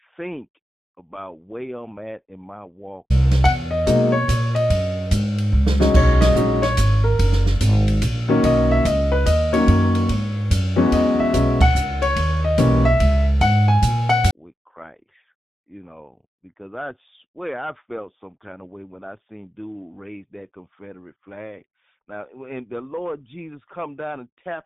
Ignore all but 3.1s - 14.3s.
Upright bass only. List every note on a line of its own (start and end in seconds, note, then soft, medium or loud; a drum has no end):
3.10 3.44 C2 medium
3.45 3.85 E2 medium
3.87 4.27 B2 medium
4.28 4.68 A#2 medium
4.70 5.10 F#2 medium
5.11 5.51 G#2 medium
5.52 5.93 C#2 medium
5.94 6.35 B1 medium
6.35 6.76 A#1 medium
6.78 7.18 G#1 medium
7.19 7.59 F#1 medium
7.61 8.01 G#1 medium
8.02 8.42 A#1 medium
8.43 8.84 B1 medium
8.85 9.25 C#2 medium
9.26 9.66 D#2 medium
9.68 10.08 F#2 medium
10.09 10.49 G#2 medium
10.51 10.91 F#2 medium
10.92 11.17 E2 medium
11.19 muted upright bass stroke soft
11.34 11.74 B1 medium
11.75 12.15 C#2 medium
12.16 12.57 D#2 medium
12.58 12.98 B1 medium
13.00 13.40 C#2 medium
13.41 13.81 G#2 medium
13.82 14.23 A#2 medium
14.24 14.31 F#2 medium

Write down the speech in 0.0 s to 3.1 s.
think about where I'm at in my walk